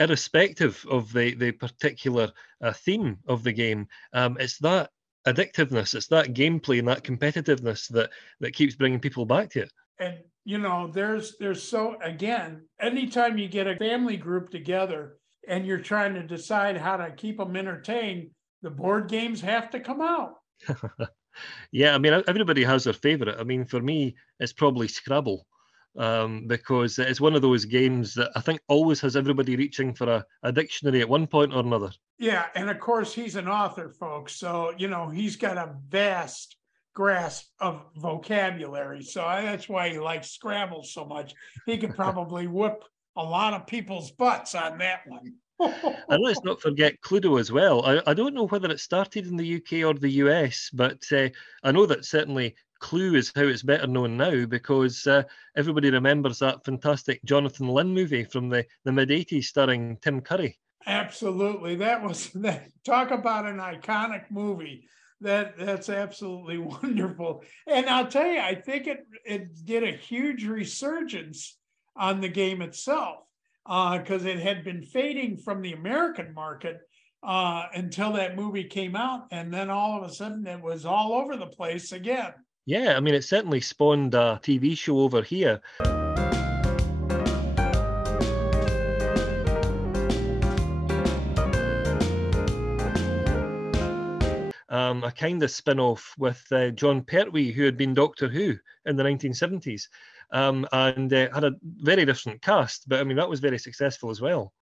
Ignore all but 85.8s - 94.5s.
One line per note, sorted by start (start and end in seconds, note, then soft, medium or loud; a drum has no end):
85.80 87.70 C#4 medium
85.80 86.18 D#5 medium
85.84 86.11 D#2 loud
85.84 91.49 D#3 medium
85.84 86.59 D#3 medium
85.84 91.49 G3 medium
85.84 87.72 F4 medium
85.84 kick loud
85.84 closed hi-hat medium
86.15 86.29 C#2 medium
86.15 86.28 G3 medium
86.15 86.28 C#4 medium
86.15 86.28 F4 medium
86.15 86.28 C5 medium
86.15 86.63 F5 loud
86.15 closed hi-hat medium
86.32 86.72 C2 medium
86.32 snare loud
86.32 closed hi-hat medium
86.63 86.75 G3 medium
86.63 86.75 C#4 medium
86.63 86.75 F4 medium
86.63 86.75 C5 medium
86.63 kick medium
86.63 snare soft
86.63 closed hi-hat medium
86.79 87.19 D#2 medium
86.79 kick loud
86.79 closed hi-hat medium
87.10 87.16 G3 medium
87.10 87.16 C#4 medium
87.10 87.16 F4 medium
87.10 87.16 C5 medium
87.10 closed hi-hat medium
87.19 87.33 G3 medium
87.19 87.33 C#4 medium
87.19 87.33 F4 medium
87.19 87.34 D#5 medium
87.26 87.53 C#2 medium
87.26 snare loud
87.26 closed hi-hat medium
87.57 87.71 G1 medium
87.57 87.63 G3 medium
87.57 87.63 C#4 medium
87.57 87.63 F4 medium
87.57 87.63 A#4 medium
87.57 87.75 G5 medium
87.57 kick medium
87.57 closed hi-hat medium
87.65 87.74 G3 medium
87.65 87.73 C#4 medium
87.65 87.73 F4 medium
87.65 87.74 C5 medium
87.72 88.00 G#1 medium
87.72 88.49 G#2 medium
87.72 89.61 G#3 medium
87.72 89.61 G4 medium
87.72 88.21 D#5 loud
87.72 kick loud
87.72 closed hi-hat medium
88.05 88.19 F1 medium
88.05 88.17 G#3 medium
88.05 88.16 D#4 medium
88.05 88.17 G4 medium
88.05 88.17 C5 medium
88.05 closed hi-hat medium
88.19 88.61 A#1 medium
88.19 88.67 C#5 medium
88.19 snare loud
88.19 closed hi-hat medium
88.53 88.64 G#3 medium
88.53 88.64 D#4 medium
88.53 88.64 G4 medium
88.53 88.64 D#5 medium
88.53 kick medium
88.53 closed hi-hat medium
88.61 snare soft
88.65 89.08 G#1 medium
88.65 89.44 C5 loud
88.65 kick loud
88.65 closed hi-hat medium
89.00 89.06 G#3 medium
89.00 89.06 D#4 medium
89.00 89.06 G4 medium
89.00 89.06 D#5 medium
89.00 closed hi-hat medium
89.07 89.22 G#3 medium
89.07 89.23 D#4 medium
89.07 89.22 G4 medium
89.07 89.22 D#5 medium
89.16 89.42 F1 medium
89.16 snare loud
89.16 closed hi-hat medium
89.44 89.61 F#1 medium
89.44 89.53 G#3 medium
89.44 89.53 D#4 medium
89.44 89.53 G4 medium
89.44 89.87 A#4 medium
89.44 89.53 D#5 medium
89.44 kick medium
89.44 closed hi-hat medium
89.55 89.63 G#3 medium
89.55 89.64 D#4 medium
89.55 89.63 G4 medium
89.55 89.64 A#4 medium
89.62 89.90 G1 medium
89.62 90.38 G2 medium
89.62 91.50 C#4 medium
89.62 93.38 F4 medium
89.62 kick loud
89.62 closed hi-hat medium
89.86 89.96 F#4 medium
89.94 90.08 G#1 medium
89.94 90.06 G3 medium
89.94 90.06 C#4 medium
89.94 90.06 F4 medium
89.94 90.42 G4 medium
89.94 90.06 C5 medium
89.94 closed hi-hat medium
90.10 90.51 A#1 medium
90.10 snare loud
90.10 closed hi-hat medium
90.42 90.53 G3 medium
90.42 90.54 C#4 medium
90.42 90.54 F4 medium
90.42 90.54 G4 medium
90.42 kick medium
90.42 snare soft
90.42 closed hi-hat medium
90.49 snare soft
90.57 90.98 D#2 medium
90.57 90.88 F4 medium
90.57 kick loud
90.57 closed hi-hat medium
90.89 90.95 G3 medium
90.89 91.04 A#3 medium
90.89 90.95 C#4 medium
90.89 90.95 F4 medium
90.89 91.05 G4 medium
90.89 90.95 G4 loud
90.89 closed hi-hat medium
90.97 91.12 G3 medium
90.97 91.12 C#4 medium
90.97 91.12 F4 medium
90.97 91.13 C5 medium
91.05 91.32 C#2 medium
91.05 91.50 G3 medium
91.05 91.50 D#4 medium
91.05 snare loud
91.05 closed hi-hat medium
91.36 91.51 C2 medium
91.36 91.43 G3 medium
91.36 91.43 C#4 medium
91.36 91.43 F4 medium
91.36 91.43 A#4 medium
91.36 91.45 D#5 medium
91.36 kick medium
91.36 closed hi-hat medium
91.45 91.53 G3 medium
91.45 91.53 C#4 medium
91.45 91.53 F4 medium
91.45 91.53 C#5 medium
91.53 91.80 A#1 loud
91.53 92.28 A#2 medium
91.53 93.41 D3 medium
91.53 94.34 G#3 medium
91.53 93.40 A#3 medium
91.53 93.41 C4 medium
91.53 91.95 C5 loud
91.53 kick loud
91.53 closed hi-hat medium
91.85 91.98 D2 medium
91.85 91.96 G#3 medium
91.85 91.96 C4 medium
91.85 91.96 D4 medium
91.85 91.96 A#4 medium
91.85 closed hi-hat medium
91.94 92.03 G#4 medium
92.00 92.41 F2 medium
92.00 92.34 A#4 medium
92.00 snare loud
92.00 closed hi-hat medium
92.32 92.44 G#3 medium
92.32 92.44 C4 medium
92.32 92.44 D4 medium
92.32 92.89 G#4 medium
92.32 92.44 A#4 medium
92.32 kick medium
92.32 closed hi-hat medium
92.48 92.88 A#1 medium
92.48 kick loud
92.48 closed hi-hat medium
92.78 92.85 G#3 medium
92.78 92.84 C4 medium
92.78 92.84 D4 medium
92.78 92.85 G4 medium
92.78 closed hi-hat medium
92.86 93.01 G#3 medium
92.86 93.01 C4 medium
92.86 93.02 D4 medium
92.86 93.01 C5 medium
92.86 93.36 C5 medium
92.95 93.21 F2 medium
92.95 snare loud
92.95 closed hi-hat medium
93.26 93.40 D2 medium
93.26 93.32 G#3 medium
93.26 93.32 C4 medium
93.26 93.32 D4 medium
93.26 93.32 G4 medium
93.26 kick medium
93.26 closed hi-hat medium
93.34 93.43 G#3 medium
93.34 93.42 C4 medium
93.34 93.42 D4 medium
93.34 93.44 A#4 medium
93.34 93.43 A#4 medium
93.42 94.51 D#3 medium
93.42 94.36 C4 medium
93.42 93.80 G#4 medium
93.73 93.85 D#2 medium
93.73 93.85 G#3 medium
93.73 93.85 C4 medium
93.73 93.85 D#4 medium
93.73 93.85 C5 medium
93.73 kick loud
93.73 snare loud
93.73 crash medium
93.81 94.24 F4 medium
94.21 94.32 D#2 medium
94.21 94.32 G#3 medium
94.21 94.32 C4 medium
94.21 94.32 D#4 loud
94.21 94.51 G4 medium
94.21 kick medium
94.21 snare medium
94.37 94.51 G3 medium
94.37 94.51 A#3 medium
94.37 94.51 C#4 medium
94.37 94.51 F4 medium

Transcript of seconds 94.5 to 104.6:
um, a kind of spin off with uh, Jon Pertwee, who had been Doctor Who in the 1970s um, and uh, had a very different cast. But I mean, that was very successful as well.